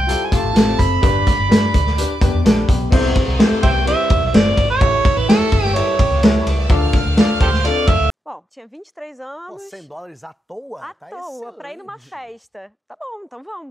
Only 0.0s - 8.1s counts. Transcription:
Already playing: fingered electric bass C2, violin section C5 C6, harmonica G5
0.07 clean electric guitar G3 E4, upright piano F4 G4 A4, closed hi-hat
0.26 harmonica G#5
0.31 fingered electric bass A1, clean electric guitar A3 F4, upright piano F4 G4 A4, violin section E5 E6, harmonica A5, kick, closed hi-hat
0.44 fingered electric bass A1
0.53 fingered electric bass A1, clean electric guitar C4 A4, upright piano F4 G4 A4, snare, closed hi-hat
0.79 fingered electric bass F#1, harmonica B5, kick, closed hi-hat
1.01 fingered electric bass G1, upright piano G2 D4 G4 B4, violin section D5 D6, kick, closed hi-hat
1.27 kick, snare, closed hi-hat
1.39 fingered electric bass G1
1.49 fingered electric bass G2, upright piano D4 G4 B4, snare, closed hi-hat
1.74 fingered electric bass D2, kick, closed hi-hat
1.86 snare
1.97 upright piano D4 G4 B4, closed hi-hat
2.21 fingered electric bass F2, clean electric guitar B3 G4, upright piano D4 G4 B4, kick, closed hi-hat
2.34 fingered electric bass E2
2.44 fingered electric bass A#1, upright piano D4 G4 B4, clean electric guitar A4, violin section B4 B5, snare, closed hi-hat
2.68 fingered electric bass B1, clean electric guitar B3 G4, kick, closed hi-hat
2.91 fingered electric bass C2, upright piano C3 C4 E4 G4 C5, violin section C5 C6, kick, crash
3.15 kick, ride
3.28 fingered electric bass C2
3.39 upright piano C4 E4 G4 C5, clean electric guitar C4 A4, snare, ride
3.52 muted fingered electric bass stroke
3.63 fingered electric bass C2, clean electric guitar B3 G4, harmonica C5 E5 G5, kick, ride
3.86 clean electric guitar G3 E4, upright piano C4 E4 G4 C5, harmonica E5, ride
4.10 fingered electric bass E2, kick, ride
4.22 fingered electric bass B1
4.27 harmonica E5
4.33 fingered electric bass G1, upright piano C4 E4 G4 C5, harmonica D5, snare, ride
4.57 fingered electric bass G#1, kick, ride
4.70 harmonica C#5
4.80 fingered electric bass A1, upright piano A2 E4 G4 A4 C#5, violin section E5 E6, kick, ride
5.05 kick, ride
5.17 fingered electric bass A1, harmonica B4
5.28 upright piano E4 G4 A4 C#5, harmonica A4, snare, ride
5.40 muted fingered electric bass stroke
5.52 fingered electric bass G1, kick, ride
5.64 harmonica G4, snare
5.75 clean electric guitar G3 E4, upright piano E4 G4 A4 C#5, harmonica C#5, ride
5.99 fingered electric bass A1, clean electric guitar B3 G4, kick, ride
6.11 fingered electric bass C#2, violin section F4 F5
6.22 clean electric guitar G3 E4, upright piano E4 G4 A4 C#5, violin section G4 G5, snare, ride
6.31 violin section A4 A5
6.41 violin section B4 B5
6.47 fingered electric bass C#2, violin section C#5 C#6, ride
6.55 violin section D5 D6
6.63 violin section E5 E6
6.69 fingered electric bass D2, upright piano D3 D4 F4 A4 D5, violin section F5 F6, kick, ride
6.93 kick, snare, ride
7.06 fingered electric bass D2
7.17 upright piano D4 F4 A4 D5, snare, ride
7.29 muted fingered electric bass stroke
7.40 fingered electric bass D2, harmonica G4 A4 C5, kick, ride
7.53 snare
7.64 clean electric guitar C4 A4, upright piano D4 F4 A4 D5, harmonica D5, ride
7.87 fingered electric bass F2, clean electric guitar A3 F4, harmonica E5, kick, ride
8.00 fingered electric bass D2

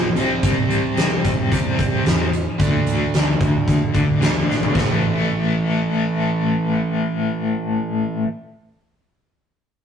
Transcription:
Already playing: overdriven electric guitar A#2 F3 A#3
0.15 picked electric bass C2, overdriven electric guitar C3 G3 C4, closed hi-hat
0.43 picked electric bass C2, kick, closed hi-hat
0.69 picked electric bass C2, closed hi-hat
0.97 picked electric bass C2, snare, closed hi-hat
1.24 picked electric bass A#1, kick, closed hi-hat
1.51 picked electric bass C2, overdriven electric guitar C3 G3 C4, kick, closed hi-hat
1.77 picked electric bass C2, overdriven electric guitar C3 G3 C4, kick, closed hi-hat
2.05 picked electric bass E2, snare, closed hi-hat
2.33 closed hi-hat
2.59 picked electric bass D2, overdriven electric guitar D3 A3 D4, kick, closed hi-hat
2.86 picked electric bass D2, closed hi-hat
3.13 picked electric bass D2, snare, closed hi-hat
3.40 picked electric bass D2, kick, closed hi-hat
3.67 picked electric bass C2, kick, closed hi-hat
3.94 picked electric bass D2, overdriven electric guitar D3 A3 D4, kick, closed hi-hat
4.20 picked electric bass D2, overdriven electric guitar D3 A3 D4, snare, closed hi-hat
4.47 picked electric bass A#1, snare
4.63 floor tom
4.73 picked electric bass A1, overdriven electric guitar A2 E3, kick
4.77 overdriven electric guitar A3, snare

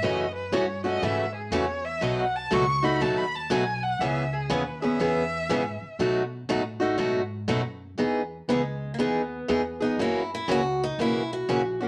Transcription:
0.02 upright bass F#2, steel-string acoustic guitar C#3 E3 A3 C#4 F#4, violin D#5
0.35 violin B4
0.52 upright bass G2, steel-string acoustic guitar C#3 E3 A3 C#4 F#4, violin C#5
0.84 steel-string acoustic guitar A3 C#4 F#4, violin D#5
1.02 upright bass G#2, steel-string acoustic guitar C#3 E3 A3 C#4 F#4, violin E5
1.35 violin G#4
1.51 upright bass E2, steel-string acoustic guitar C#3 E3 A3 C#4 F#4, violin C#5
1.85 violin E5
2.01 upright bass B1, steel-string acoustic guitar B2 F#3 A3 D#4 F#4, violin D#5
2.20 violin F#5
2.36 violin A5
2.51 upright bass C#2, steel-string acoustic guitar B2 F#3 A3 D#4 F#4, violin C#6
2.83 steel-string acoustic guitar A3 D#4 F#4, violin B5
3.01 upright bass D#2, steel-string acoustic guitar B2 F#3 A3 D#4 F#4, violin A5
3.17 violin B5
3.35 violin A5
3.50 upright bass B1, steel-string acoustic guitar B2 F#3 A3 D#4 F#4, violin G#5
3.83 violin F#5
3.99 upright bass C#2, steel-string acoustic guitar C#3 E3 B3 C#4 G#4, violin E5
4.33 violin G#4
4.50 upright bass D#2, steel-string acoustic guitar C#3 E3 B3 C#4 G#4, violin B4
4.82 steel-string acoustic guitar B3 C#4 G#4, violin E5
4.99 upright bass E2, steel-string acoustic guitar C#3 E3 B3 C#4 G#4
5.49 upright bass G#2, steel-string acoustic guitar C#3 E3 B3 C#4 G#4
5.82 muted upright bass stroke
5.99 upright bass B2, steel-string acoustic guitar B2 F#3 A3 D#4 F#4
6.49 upright bass A2, steel-string acoustic guitar B2 F#3 A3 D#4 F#4
6.80 steel-string acoustic guitar A3 D#4 F#4
6.98 upright bass G#2, steel-string acoustic guitar B2 F#3 A3 D#4 F#4
7.48 upright bass F#2, steel-string acoustic guitar B2 F#3 A3 D#4 F#4
7.98 upright bass E2, steel-string acoustic guitar E3 B3 D#4 G#4
8.48 upright bass C#2, steel-string acoustic guitar E3 G#3 B3 D#4 G#4
8.94 steel-string acoustic guitar A#3
8.98 upright bass D#2, steel-string acoustic guitar E3 B3 D#4 G#4
9.48 upright bass E2, steel-string acoustic guitar E3 B3 D#4 G#4
9.80 steel-string acoustic guitar B3 D#4 G#4
9.98 upright bass F#2, steel-string acoustic guitar C#3 E3 A#3 C#4 E4 F#4
10.35 steel-string acoustic guitar E4
10.48 upright bass C#2, steel-string acoustic guitar C#3 E3 A#3 C#4 F#4
10.84 steel-string acoustic guitar D#4
10.98 upright bass B1, steel-string acoustic guitar C#3 E3 A#3 C#4 E4 F#4
11.33 steel-string acoustic guitar F#4
11.49 upright bass A#1, steel-string acoustic guitar C#3 E3 A#3 C#4 F#4
11.81 steel-string acoustic guitar A#3 C#4 F#4

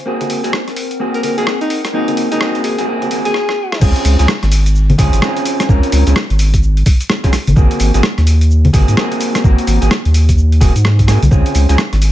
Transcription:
Already playing: ambient pad C4 C5 G#5
0.01 ambient pad A#4
0.06 clean electric guitar A#3 C4 F#4 G#4
0.21 closed hi-hat, high conga
0.30 open hi-hat
0.40 clean electric guitar G#4, ambient pad F#5
0.44 clean electric guitar A#3 C4 F#4, closed hi-hat
0.53 cross-stick
0.68 cross-stick, closed hi-hat
0.76 open hi-hat
0.91 closed hi-hat
1.00 clean electric guitar A#3 C4 F#4 G#4
1.14 alto saxophone A#4, closed hi-hat
1.23 alto saxophone A#4, open hi-hat, high conga
1.38 clean electric guitar A#3 C4 F#4 G#4, alto saxophone G#4, closed hi-hat
1.47 cross-stick
1.61 alto saxophone D#4, closed hi-hat
1.70 open hi-hat
1.85 cross-stick, closed hi-hat
1.93 clean electric guitar A#3 C4 F#4 G#4, alto saxophone D#4
2.08 closed hi-hat, high conga
2.17 open hi-hat
2.31 clean electric guitar A#3 C4 F#4 G#4, alto saxophone D#4, closed hi-hat
2.40 clean electric guitar A#3 C4 F#4 G#4, cross-stick
2.55 closed hi-hat
2.64 alto saxophone G#4, open hi-hat
2.78 clean electric guitar A#3 C4 F#4 G#4, closed hi-hat
2.87 clean electric guitar A#3 C4 F#4 G#4
3.02 closed hi-hat, high conga
3.11 clean electric guitar A#3 C4 F#4 G#4, open hi-hat
3.25 alto saxophone G#4, closed hi-hat
3.34 cross-stick
3.49 cross-stick
3.72 cross-stick
3.81 sub bass C#2, clean electric guitar C4 C#4 F4 G#4, kick, crash, cabasa
3.96 closed hi-hat
4.05 sub bass C#2, open hi-hat, cabasa
4.19 sub bass C#2, clean electric guitar C4 C#4 F4 G#4, closed hi-hat, cabasa
4.28 cross-stick, cabasa
4.43 sub bass G#1, cross-stick, closed hi-hat
4.52 open hi-hat, cabasa
4.66 closed hi-hat, cabasa
4.75 cabasa
4.90 closed hi-hat, high conga
4.98 sub bass C#2, clean electric guitar C4 C#4 F4 G#4, kick, open hi-hat, cabasa
5.13 sub bass G#1, closed hi-hat, cabasa
5.21 clean electric guitar C4 C#4 F4 G#4, cross-stick, cabasa
5.37 closed hi-hat
5.45 open hi-hat, cabasa
5.60 cross-stick, closed hi-hat, cabasa
5.69 sub bass C#2, clean electric guitar C4 C#4 F4 A#4, kick, cabasa
5.83 closed hi-hat
5.92 sub bass C#2, open hi-hat, cabasa
6.07 sub bass C#2, clean electric guitar C4 C#4 F4 G#4, closed hi-hat, cabasa
6.16 cross-stick, cabasa
6.30 sub bass G#1, closed hi-hat
6.39 open hi-hat, cabasa
6.54 kick, closed hi-hat, cabasa
6.63 cabasa
6.77 closed hi-hat
6.86 kick, open hi-hat, cabasa
7.01 closed hi-hat, cabasa
7.10 cross-stick, cabasa
7.24 clean electric guitar C4 C#4 F4 G#4, kick, closed hi-hat
7.33 cross-stick, open hi-hat, cabasa
7.47 sub bass G#1, closed hi-hat, high conga, cabasa
7.56 sub bass G#1, clean electric guitar A#3 C4 F#4 G#4, kick, cabasa
7.71 closed hi-hat
7.80 sub bass G#1, open hi-hat, cabasa
7.94 sub bass G#1, clean electric guitar A#3 C4 F#4 G#4, closed hi-hat, cabasa
8.03 cross-stick, cabasa
8.18 sub bass D#2, cross-stick, closed hi-hat
8.27 open hi-hat, cabasa
8.41 closed hi-hat, cabasa
8.50 cabasa
8.65 closed hi-hat, high conga
8.73 sub bass G#1, clean electric guitar A#3 C4 F#4 G#4, kick, open hi-hat, cabasa
8.88 sub bass G#2, closed hi-hat, cabasa
8.97 clean electric guitar A#3 C4 F#4 G#4, cross-stick, cabasa
9.12 closed hi-hat
9.21 open hi-hat, cabasa
9.35 cross-stick, closed hi-hat, cabasa
9.44 sub bass G#1, clean electric guitar A#3 C4 F#4 A#4, kick, cabasa
9.58 closed hi-hat
9.67 sub bass G#1, open hi-hat, cabasa
9.81 sub bass G#1, clean electric guitar A#3 C4 F#4 G#4, closed hi-hat, cabasa
9.91 cross-stick, cabasa
10.05 sub bass D#2, closed hi-hat
10.14 open hi-hat, cabasa
10.29 kick, closed hi-hat, cabasa
10.38 cabasa
10.52 closed hi-hat
10.61 sub bass D#1, clean electric guitar A#3 C4 F#4 G#4, kick, open hi-hat, cabasa
10.76 sub bass G#2, closed hi-hat, cabasa
10.85 cross-stick, cabasa
10.99 kick, closed hi-hat
11.07 clean electric guitar A#3 C4 F#4 G#4, cross-stick, open hi-hat, cabasa
11.22 sub bass C2, closed hi-hat, high conga, cabasa
11.31 sub bass C#2, clean electric guitar C4 C#4 F4 G#4, kick, cabasa
11.46 closed hi-hat
11.55 sub bass C#2, open hi-hat, cabasa
11.69 sub bass C#2, clean electric guitar C4 C#4 F4 G#4, closed hi-hat, cabasa
11.78 cross-stick, cabasa
11.93 sub bass G#1, cross-stick, closed hi-hat
12.02 open hi-hat, cabasa

